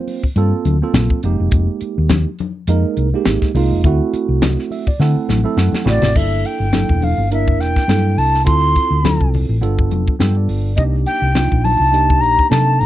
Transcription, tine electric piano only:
Already playing: A#3 C4 F4 C5
0.36 A#3 C4 F4 A4
0.82 A#3 C4 F4 A4
1.24 G#3 A#3 D#4 G4
2.69 G#3 A#3 D#4 A#4
3.13 G#3 A#3 D#4 G4
3.55 G#3 A#3 D#4 F4
3.84 A3 C4 E4 F#4
4.72 E5
4.88 D5
5.00 A3 C4 E4 A4 F#5
5.44 A3 C4 E4 A4 E5
5.57 F#5
5.84 A3 C4 E4 F#4
6.15 A#3 D4 E4 A4
6.73 A#3 D4 E4 A4
7.31 A#3 D4 E4 A#4
7.88 A#3 D4 E4 A4
8.44 C4 E4 F4 A4
9.02 C4 E4 F4 A4
9.61 B3 D4 F4 A4
10.19 B3 D4 F4 A4 G5
10.37 D5
10.76 A#3 D4 D#4 G4
11.35 A#3 D4 D#4 F4
11.92 A#3 D4 D#4 G4
12.49 A#3 D4 D#4 A4

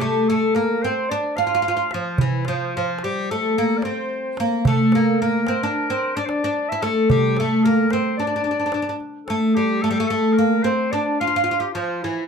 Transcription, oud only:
0.01 A3
0.30 A3
0.56 A#3
0.84 C4
1.11 D4
1.38 F4
1.47 F4
1.55 F4
1.62 F4
1.68 F4
1.77 F4
1.94 F3
2.21 E3
2.48 F3
2.77 F3
3.04 G3
3.31 A3
3.58 A#3
3.85 C4
4.40 A#3
4.67 A3
4.95 A#3
5.22 A#3
5.48 C4
5.63 D4
5.90 C4
6.17 D4
6.44 D4
6.72 E4
6.82 A3
7.11 G3
7.40 A3
7.65 A#3
7.93 C4
8.20 D4
8.27 D4
8.36 D4
8.44 D4
8.51 D4
8.60 D4
8.66 D4
8.74 D4
8.82 D4
8.89 D4
9.30 A3
9.57 G3
9.84 A3
9.91 G3
10.00 A3
10.10 A3
10.39 A#3
10.64 C4
10.93 D4
11.21 F4
11.27 F4
11.36 F4
11.44 F4
11.51 F4
11.60 F4
11.75 F3
12.04 E3

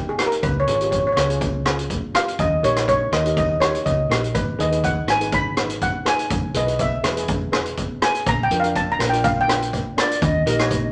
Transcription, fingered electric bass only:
0.43 C#2
0.67 G#1
1.16 C#2
2.39 D#2
2.63 A#1
3.12 D#2
3.86 C#2
4.09 A#1
4.35 G#1
4.59 D#2
5.07 G#1
6.30 E1
6.54 B1
7.04 E1
8.26 A#1
8.51 F2
8.99 A#1
10.22 D#2
10.46 A#1

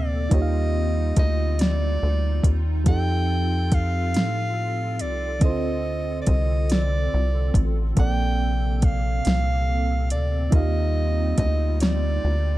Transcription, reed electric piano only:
Already playing: A#2 A#3 D4 A4 C5
0.30 A#3 D#4 F4
0.34 G4 C#5
0.42 F5
2.84 F3 C4 G4
2.89 D#4 A4
5.40 D3 C4 E4
5.44 A4 C5
5.49 F4
7.95 A#2 A#3 C4
7.99 A4 D5
10.51 A#3 D#4 F4
10.55 G4 F5

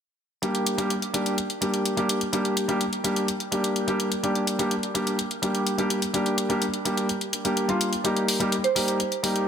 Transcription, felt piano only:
0.42 G3 A#3 D4 G4
0.78 G3 A#3 D4 G4
1.13 G3 A#3 D4 G4
1.61 G3 A#3 D4 G4
1.97 G3 A#3 D4 G4
2.32 G3 A#3 D4 G4
2.68 G3 A#3 D4 G4
3.04 G3 A#3 D4 G4
3.51 G3 A#3 D4 G4
3.87 G3 A#3 D4 G4
4.23 G3 A#3 D4 G4
4.59 G3 A#3 D4 G4
4.94 G3 A#3 D4 G4
5.42 G3 A#3 D4 G4
5.78 G3 A#3 D4 G4
6.13 G3 A#3 D4 G4
6.49 G3 A#3 D4 G4
6.85 G3 A#3 D4 G4
7.45 G3 A#3 D4 G4
7.68 G3 A#3 D4 F4
8.04 G3 A#3 D#4 G4
8.40 G3 A#3 D#4 G4
8.75 G3 A#3 D#4 G4
9.23 G3 A#3 D#4 G4

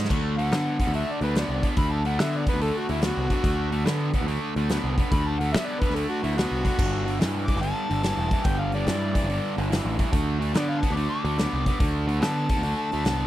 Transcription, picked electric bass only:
0.11 D2
0.52 D3
0.87 D2
1.21 D2
1.49 C2
1.77 D2
2.19 D3
2.54 D2
2.90 D2
3.17 C2
3.44 D2
3.86 D3
4.21 D2
4.56 D2
4.84 C2
5.12 D2
5.54 D3
5.89 D2
6.24 D2
6.52 C2
6.79 G1
7.21 G2
7.56 G1
7.91 G1
8.17 E1
8.45 G1
8.87 G2
9.23 G1
9.58 G1
9.85 A1
10.13 D2
10.56 D3
10.90 D2
11.25 D2
11.53 C2
11.80 D2
12.23 D3
12.57 D2
12.93 D2
13.06 C2

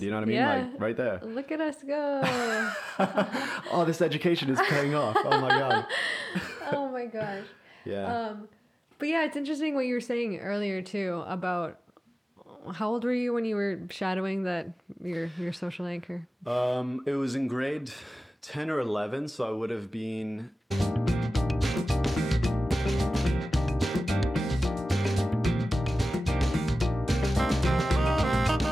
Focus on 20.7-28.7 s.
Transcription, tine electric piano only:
20.80 A#3 D4 D#4 G4
21.36 A#3 D4 D#4 G4
21.90 A#3 D4 D#4 G4
22.45 A#3 D4 D#4 G4
22.99 A#3 D4 D#4 G4
23.55 A#3 D4 D#4 G4
24.09 A#3 D4 D#4 G4
24.64 A#3 D4 D#4 G4
25.18 A#3 D4 D#4 G4
25.72 A#3 D4 D#4 G4
26.28 A#3 D4 D#4 G4
26.81 A#3 D4 D#4 G4
27.08 G5
27.36 A#3 D4 D#4 G4 D#5
28.06 A#3 D4 D#4 G4
28.47 A#3 D4 D#4 G4

